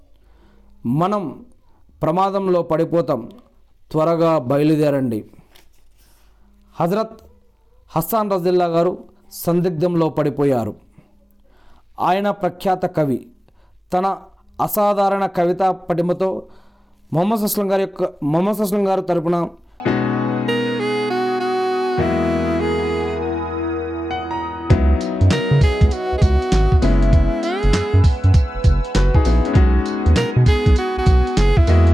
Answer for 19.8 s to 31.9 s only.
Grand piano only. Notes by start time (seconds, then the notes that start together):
19.85 B2 G#3 C#4 D#4 F#4
21.98 E2 F#3 A#3 F#4 D#5
22.05 G#3
24.11 F#5
24.31 A#5
24.70 F#3 B3 D#4 E4
26.82 G#3 B3 C#4 E4
28.96 F#4 B4
29.15 D#4 G#4
29.26 B3 E4
29.46 G#3 C#4
29.53 G#3 C#4 D#4 F#4
31.67 G#3 A#3 F#4 D#5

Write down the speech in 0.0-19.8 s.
మనం ప్రమాదంలో పడిపోతాం. త్వరగా బయలుదేరండి. హజరత్ హస్సాన్ రజిల్లా గారు సందిగ్ధంలో పడిపోయారు. ఆయన ప్రఖ్యాత కవి. తన అసాధారణ కవితా పటిమతో మొహమ్మద్ అస్లం గారి యొక్క మొహమ్మద్ అస్లం గారు తరపున